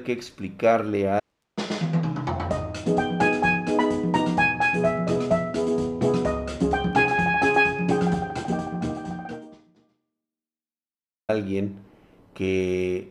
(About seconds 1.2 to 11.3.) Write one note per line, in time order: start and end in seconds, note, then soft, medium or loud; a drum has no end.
1.58 snare medium
1.70 snare medium
1.81 high tom medium
1.93 high tom medium
2.03 mid tom medium
2.16 mid tom medium
2.27 floor tom medium
2.40 floor tom medium
2.51 2.79 G#1 medium
2.51 2.94 D#5 medium
2.51 kick medium
2.51 closed hi-hat medium
2.75 cross-stick medium
2.75 closed hi-hat medium
2.86 3.14 G#1 medium
2.86 3.07 B3 medium
2.86 3.08 D#4 medium
2.86 3.08 G#4 medium
2.86 closed hi-hat medium
2.86 high conga medium
2.97 3.22 G5 medium
2.97 kick medium
2.97 closed hi-hat soft
3.10 high conga medium
3.20 3.31 G#1 medium
3.20 3.49 B3 medium
3.20 3.49 D#4 medium
3.20 3.50 G#4 medium
3.20 3.31 G#5 medium
3.20 cross-stick medium
3.20 closed hi-hat medium
3.20 low conga medium
3.33 3.60 G#1 medium
3.33 cross-stick medium
3.33 closed hi-hat medium
3.42 3.80 G#5 medium
3.42 kick loud
3.42 closed hi-hat medium
3.42 high conga medium
3.67 4.23 G#2 medium
3.67 3.75 B3 medium
3.67 3.75 D#4 medium
3.67 3.76 G#4 medium
3.67 cross-stick medium
3.67 closed hi-hat medium
3.79 4.01 B3 medium
3.79 4.01 D#4 medium
3.79 4.02 G#4 medium
3.79 4.15 B5 medium
3.79 closed hi-hat medium
3.90 kick medium
3.90 closed hi-hat medium
4.03 high conga medium
4.14 4.38 B3 medium
4.14 4.38 D#4 medium
4.14 4.38 G4 medium
4.14 4.38 A#5 medium
4.14 closed hi-hat medium
4.14 low conga medium
4.26 cross-stick medium
4.26 closed hi-hat medium
4.26 high conga medium
4.37 4.66 E1 medium
4.37 4.59 G#5 medium
4.37 kick loud
4.37 closed hi-hat medium
4.60 4.83 G#5 medium
4.60 cross-stick medium
4.60 closed hi-hat medium
4.73 5.01 E1 medium
4.73 4.95 B3 medium
4.73 4.95 E4 medium
4.73 4.96 G#4 medium
4.73 closed hi-hat medium
4.73 high conga medium
4.84 5.06 E5 medium
4.84 kick medium
4.84 closed hi-hat soft
4.97 high conga medium
5.07 5.18 E1 medium
5.07 5.36 B3 medium
5.07 5.37 E4 medium
5.07 5.37 G#4 medium
5.07 5.32 D#5 medium
5.07 cross-stick medium
5.07 closed hi-hat medium
5.07 low conga medium
5.20 5.48 E1 medium
5.20 cross-stick medium
5.20 closed hi-hat medium
5.31 5.75 E5 medium
5.31 kick medium
5.31 closed hi-hat soft
5.31 high conga medium
5.54 6.10 E2 medium
5.54 5.62 B3 medium
5.54 5.62 E4 medium
5.54 5.63 G#4 medium
5.54 cross-stick medium
5.54 closed hi-hat medium
5.67 5.88 B3 medium
5.67 5.89 E4 medium
5.67 5.89 G#4 medium
5.67 closed hi-hat medium
5.78 kick medium
5.78 closed hi-hat medium
6.01 6.25 B3 medium
6.01 6.25 E4 medium
6.01 6.26 G#4 medium
6.01 closed hi-hat medium
6.01 low conga medium
6.14 cross-stick medium
6.14 closed hi-hat medium
6.14 high conga medium
6.25 6.54 C#2 medium
6.25 6.74 D#5 medium
6.25 kick loud
6.25 closed hi-hat medium
6.48 cross-stick medium
6.48 closed hi-hat medium
6.60 6.88 C#2 medium
6.60 6.82 C#4 medium
6.60 6.82 F4 medium
6.60 6.82 G#4 medium
6.60 closed hi-hat medium
6.60 high conga medium
6.71 6.94 G5 medium
6.71 kick medium
6.71 closed hi-hat soft
6.84 high conga medium
6.95 7.05 C#2 medium
6.95 7.24 C#4 medium
6.95 7.24 F4 medium
6.95 7.24 G#4 medium
6.95 7.04 G#5 medium
6.95 cross-stick medium
6.95 closed hi-hat medium
6.95 low conga medium
7.05 7.35 C#2 medium
7.05 7.10 G#5 medium
7.05 cross-stick medium
7.05 closed hi-hat medium
7.11 7.17 G#5 medium
7.18 7.25 G#5 medium
7.18 kick medium
7.18 closed hi-hat medium
7.18 high conga medium
7.26 7.33 G#5 medium
7.34 7.40 G#5 medium
7.41 7.98 C#3 medium
7.41 7.49 C#4 medium
7.41 7.50 F4 medium
7.41 7.50 G#4 medium
7.41 7.49 G#5 medium
7.41 cross-stick medium
7.41 closed hi-hat medium
7.54 7.75 C#4 medium
7.54 7.76 F4 medium
7.54 7.76 G#4 medium
7.54 7.91 G#5 medium
7.54 closed hi-hat medium
7.65 kick medium
7.65 closed hi-hat medium
7.79 high conga medium
7.88 8.12 C#4 medium
7.88 8.12 F4 medium
7.88 8.13 G#4 medium
7.88 7.97 G5 medium
7.88 closed hi-hat medium
7.88 low conga medium
7.98 8.05 G5 medium
7.98 cross-stick medium
7.98 closed hi-hat medium
7.98 high conga medium
8.07 8.12 G5 medium
8.12 8.41 D#2 medium
8.12 8.20 G5 medium
8.12 kick loud
8.12 closed hi-hat medium
8.22 8.28 G5 medium
8.30 8.35 G5 medium
8.36 8.43 G5 medium
8.36 cross-stick medium
8.36 closed hi-hat medium
8.36 low conga medium
8.45 8.76 D#2 medium
8.45 8.69 A#3 medium
8.45 8.69 D#4 medium
8.45 8.51 G5 soft
8.45 closed hi-hat medium
8.45 high conga medium
8.50 8.70 G4 medium
8.50 8.57 G5 medium
8.59 8.65 G5 soft
8.59 kick medium
8.59 closed hi-hat medium
8.67 8.73 G5 medium
8.72 8.80 G5 soft
8.72 high conga medium
8.81 8.93 D#2 medium
8.81 9.10 A#3 medium
8.81 9.11 D#4 medium
8.81 9.11 G4 medium
8.81 8.87 G5 medium
8.81 cross-stick medium
8.81 closed hi-hat medium
8.81 low conga medium
8.89 8.96 G5 medium
8.95 9.22 D#2 medium
8.95 9.03 G5 medium
8.95 closed hi-hat medium
9.04 9.09 G5 soft
9.04 kick medium
9.04 closed hi-hat medium
9.04 high conga medium
9.11 9.18 G5 medium
9.19 9.24 G5 medium
9.25 9.85 D#3 medium
9.25 9.36 A#3 medium
9.25 9.32 G5 medium
9.25 cross-stick medium
9.25 closed hi-hat medium
9.30 9.37 D#4 medium
9.30 9.38 A#4 medium
9.30 9.40 G5 medium
9.30 low conga medium
9.41 9.62 A#3 medium
9.41 9.63 D#4 medium
9.41 9.63 G4 medium
9.41 closed hi-hat medium
9.52 kick medium
9.52 snare medium
9.66 high conga soft
9.75 9.99 A#3 medium
9.75 9.99 D#4 medium
9.75 10.00 G4 medium
9.75 snare medium
9.75 low conga medium
9.88 snare medium
9.88 low conga medium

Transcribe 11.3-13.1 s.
alguien que